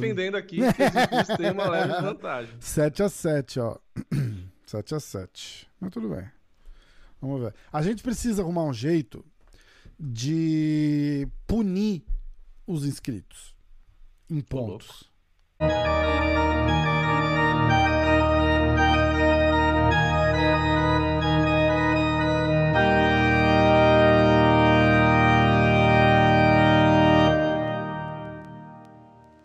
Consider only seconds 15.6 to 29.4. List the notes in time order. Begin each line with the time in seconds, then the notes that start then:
15.69 D#1 D#2 G#5
15.86 D5
16.03 D4 A#4
16.20 D5
16.36 A#4
16.52 A#2
16.68 D#1 D#2 G#5
16.85 D5
17.03 A#4
17.09 D4
17.20 D5
17.36 A#4
17.52 A#2
17.69 D#1 D#2 G5
17.86 D#5
18.03 D#4 A#4
18.20 D#5
18.39 A#4
18.58 A#2
18.77 A#2 G5
18.93 D#5
19.14 A#4
19.19 D#4
19.32 D#5
19.52 A#4
19.72 A#2
19.91 D#1 D#2 G#5
20.12 D#5
20.34 B4
20.38 D#4
20.54 D#5
20.77 B4
20.99 D#3
21.22 D#3 G#5
21.46 D#5
21.70 B4
21.77 D#4
21.96 D#5
22.20 B4
22.47 D#3
22.74 D#1 D#2 A#2 G3 A#3 D#4 G4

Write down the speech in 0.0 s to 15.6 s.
defendendo aqui, porque os inscritos têm uma leve vantagem. 7 a 7 ó. 7 a 7 Mas tudo bem. Vamos ver. A gente precisa arrumar um jeito de punir os inscritos em pontos.